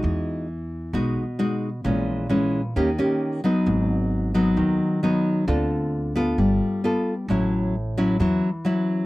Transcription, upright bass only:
\new Staff \with { instrumentName = "Upright bass" } { \clef bass \time 4/4 \key e \major \tempo 4 = 132 e,2 b,,8 r4. | ais,,2 dis,8 r4. | gis,,2 dis,8 r4. | d,2 g,,8 r4. |
a,,2 e,8 r4. | }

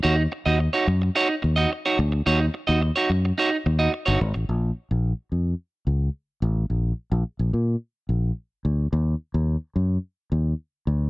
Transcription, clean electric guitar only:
\new Staff \with { instrumentName = "Clean electric guitar" } { \time 4/4 \key ees \dorian \tempo 4 = 108 <ees' ges' des''>16 r8 <ees' ges' ees''>16 r16 <ees' ges' des''>16 r8 <ees' ges' des''>16 r8 <ees' ges' ees''>16 r16 <ees' ges' des''>16 r8 | <ees' ges' des''>16 r8 <ees' ges' ees''>16 r16 <ees' ges' des''>16 r8 <ees' ges' des''>16 r8 <ees' ges' ees''>16 r16 <ees' ges' des''>16 r8 | r1 | r1 |
r1 | }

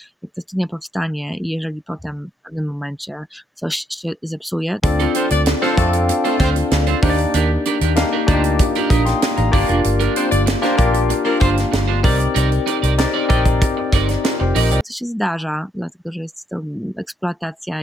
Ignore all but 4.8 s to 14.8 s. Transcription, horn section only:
\new Staff \with { instrumentName = "Horn section" } { \time 4/4 \key c \dorian \tempo 4 = 96 r8 <c' c''>16 <d' d''>16 r16 <c' c''>16 <a a'>16 r8 <a a'>16 <c' c''>16 r4 r16 | r1 | r8 <c' c''>16 <d' d''>16 r16 <c' c''>16 <bes bes'>16 r8 <bes bes'>16 <c' c''>16 r4 r16 | r1 | }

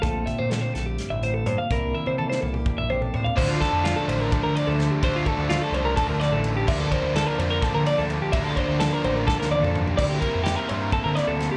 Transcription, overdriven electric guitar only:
\new Staff \with { instrumentName = "Overdriven electric guitar" } { \clef bass \time 7/8 \key d \minor \tempo 4 = 127 r2. r8 | r2. r8 | <d f a d'>2.~ <d f a d'>8 | <d f a d'>2.~ <d f a d'>8 |
<d f bes d'>2.~ <d f bes d'>8 | <d f bes d'>2.~ <d f bes d'>8 | <c g bes e'>2.~ <c g bes e'>8 | }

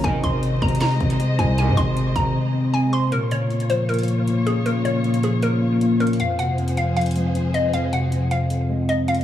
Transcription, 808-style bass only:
\new Staff \with { instrumentName = "808-style bass" } { \clef bass \time 4/4 \key bes \minor \tempo 4 = 156 aes,,8 aes,,4 aes,,8 r8 aes,,8 r8 c,8~ | c,16 aes,16 aes,,4 aes,,8 r2 | r1 | r1 |
r1 | r1 | }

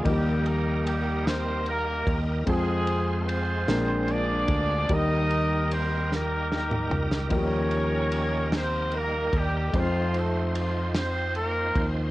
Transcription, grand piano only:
<<
  \new Staff \with { instrumentName = "Grand piano" } { \time 6/8 \key ees \mixolydian \tempo 4. = 50 <f g bes ees' bes'>2. | <aes c' f' c''>4. <aes c' d' bes'>4. | <g bes ees' bes'>2. | <f g bes ees' bes'>2. |
<aes c' ees' f' c''>2. | }
  \new Staff \with { instrumentName = "Grand piano" } { \clef bass \time 6/8 \key ees \mixolydian ees4. r4. | r4. bes,4. | ees4. r4. | ees4. r4. |
r2. | }
>>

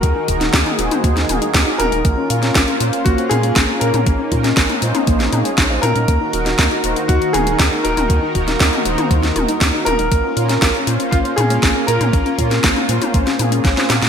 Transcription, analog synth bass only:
\new Staff \with { instrumentName = "Analog synth bass" } { \clef bass \time 4/4 \key bes \minor \tempo 4 = 119 ees,16 r16 ees,,8 ees,16 r16 ees,,16 r16 ees,8 ees,,16 r16 ees,16 r16 ees,,16 ees,,16 | bes,,16 r16 bes,8 bes,,16 r16 bes,16 r16 bes,,16 r16 bes,8 bes,,16 r16 bes,16 bes,16 | bes,,16 r16 bes,8 bes,,16 r16 bes,16 r16 bes,,8 bes,16 r16 bes,,8 bes,16 bes,16 | ees,16 r16 ees,,8 ees,16 r16 ees,,16 r16 ees,16 r16 ees,,8 ees,16 r16 ees,,16 ees,,16 |
ees,16 r16 ees,,8 ees,16 r16 ees,,16 r16 ees,8 ees,,16 r16 ees,16 r16 ees,,16 ees,,16 | bes,,16 r16 bes,8 bes,,16 r16 bes,16 r16 bes,,16 r16 bes,8 bes,,16 r16 bes,16 bes,16 | bes,,16 r16 bes,8 bes,,16 r16 bes,16 r16 bes,,16 r16 bes,8 bes,,16 r16 bes,16 bes,16 | }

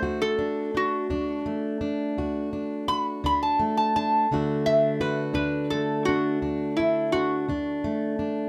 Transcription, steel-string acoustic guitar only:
\new Staff \with { instrumentName = "Steel-string acoustic guitar" } { \time 12/8 \key d \major \tempo 4. = 56 << { fis'8 d'8 d'8 d'8 a8 d'8 fis'8 d'8 fis'8 d'8 a8 d'8 | <d a d' fis'>8 d'8 fis'8 d'8 a8 d'8 d'8 d'8 d'8 d'8 a8 d'8 | } \\ { d,4 r8 d,4 r8 d,4 r8 d,4 r8 | d,4 r8 d,4 r8 d,4 r8 d,4 r8 | } >> }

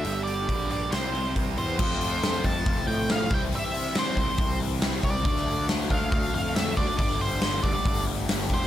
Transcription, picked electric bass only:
\new Staff \with { instrumentName = "Picked electric bass" } { \clef bass \time 4/4 \key f \major \tempo 4 = 139 g,,4 bes,,4 c,4 c,8 e,8 | f,4. f,8 f,16 r16 a,4 c,8 | r4. c,16 r16 c,4. c,8 | d,4. d,8 d,16 r16 f,4 d,16 r16 |
g,,4. g,,16 r16 g,,4. e,,8 | }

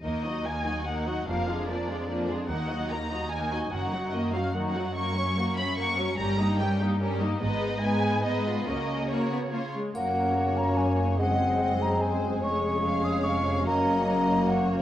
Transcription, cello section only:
\new Staff \with { instrumentName = "Cello section" } { \clef bass \time 3/4 \key ees \minor \tempo 4 = 146 ees,2. | f,2. | ees,2. | ges,2.~ |
\key fis \major ges,2. | g,2. | gis,2. | cis2~ cis8 r8 |
fis,2.~ | fis,2. | eis,2. | fis,2. | }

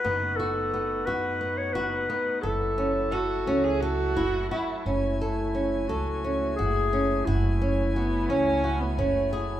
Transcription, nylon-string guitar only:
\new Staff \with { instrumentName = "Nylon-string guitar" } { \time 7/8 \key fis \dorian \tempo 4 = 88 b8 fis'8 b8 fis'8 b8 fis'8 b8 | a'8 cis'8 a'8 cis'8 a'8 e'8 fis'8 | cis'8 a'8 cis'8 a'8 cis'8 fis'8 cis'8 | fis'8 cis'8 fis'8 cis'8 fis'8 cis'8 gis'8 | }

